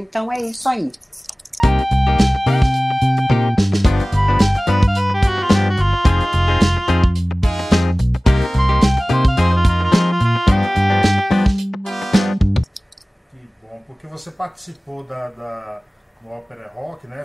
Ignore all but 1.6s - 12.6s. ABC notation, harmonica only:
X:1
M:4/4
L:1/16
Q:"Swing 16ths" 1/4=109
K:Cm
V:1 name="Harmonica"
g6 g8 z2 | z2 =b2 g f =B f B G ^F =F G ^F =F2 | F8 z8 | z2 c'2 g f c f c F F F F F F2 |
G8 z8 |]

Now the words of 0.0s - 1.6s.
Então é isso aí.